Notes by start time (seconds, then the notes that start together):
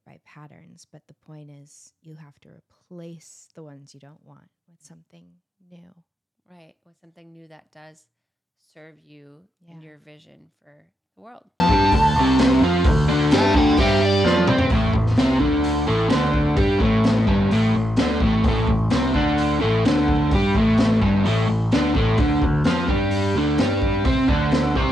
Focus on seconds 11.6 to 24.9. Already playing: F4 A5
11.69 G2 G3 G4, kick
11.92 D2 D3, kick, open hi-hat
12.16 C2 C3
12.20 C4
12.38 snare, open hi-hat
12.60 F2 F3 F4
12.84 D2 D3, kick, open hi-hat
13.08 D2 D3 D4
13.31 G2 G3 G4 E5 A5, snare, open hi-hat
13.54 D2 D3 D4 D5 G5, kick
13.77 G2 G3 G4 C5 E5, kick, open hi-hat
14.05 D5
14.24 F2 F3 F4, snare
14.36 high tom
14.48 C3 C4 C5, mid tom
14.58 floor tom
14.70 A1 A2 A3, kick, open hi-hat
14.93 A1 A2, kick
15.07 snare
15.17 C2 C3, snare, open hi-hat
15.21 C4
15.39 D2 D3 D4, kick
15.64 open hi-hat
15.87 A1 A2 A3
16.09 D2 D3 D4, snare, open hi-hat
16.33 kick
16.56 G2 G3 G4, kick, open hi-hat
16.79 A1 A2 A3, kick
17.04 snare, open hi-hat
17.26 G1 G2 G3, kick
17.50 A1 A2 A3, open hi-hat
17.75 A1 A2
17.96 D2 D3 D4, snare, open hi-hat
18.20 A1 A2 A3, kick
18.44 A1, kick, open hi-hat
18.48 A2 A3
18.67 A1 A2, kick
18.90 C2 C3 C4, snare, open hi-hat
19.13 D2 D3 D4, kick
19.38 open hi-hat
19.60 A1 A2 A3
19.85 D2 D3 D4, snare, open hi-hat
20.08 kick
20.31 G2 G3 G4, kick, open hi-hat
20.55 A1 A2 A3, kick
20.78 snare, open hi-hat
21.01 G1 G2 G3, kick
21.24 A1 A2 A3, open hi-hat
21.48 A1 A2
21.71 D2 D3 D4, snare, open hi-hat
21.95 A1 A2 A3, kick
22.17 D2 D3 D4, kick, open hi-hat
22.41 D2 D3, kick
22.64 F2 F3 F4, snare, open hi-hat
22.88 G2 G3 G4, kick
23.11 open hi-hat
23.34 D2 D3 D4
23.58 G2 G3 G4, snare, open hi-hat
23.82 kick
24.05 C3 C4 C5, kick, open hi-hat
24.28 D2 D3 D4, kick
24.51 snare, open hi-hat
24.75 C2 C3 C4, kick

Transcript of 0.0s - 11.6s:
by patterns. But the point is, you have to replace the ones you don't want with something new. Right. With something new that does serve you Yeah. and your vision for the world.